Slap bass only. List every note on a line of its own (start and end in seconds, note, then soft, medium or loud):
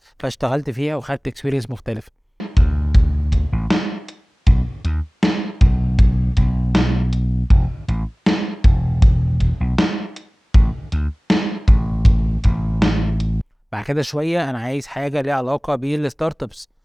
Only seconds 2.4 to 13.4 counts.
2.57 3.43 D2 medium
3.53 3.65 A1 medium
4.47 4.61 B1 loud
4.84 4.99 D#2 medium
5.61 6.28 B1 medium
6.37 7.42 B1 medium
7.50 7.65 E1 loud
7.88 8.03 A1 medium
8.64 9.51 E1 medium
9.60 9.73 B1 loud
10.54 10.69 A1 loud
10.92 11.06 D2 medium
11.68 12.36 A1 loud
12.45 13.42 A1 medium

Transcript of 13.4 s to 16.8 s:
بعد كده شوية أنا عايز حاجة ليها علاقة بال startups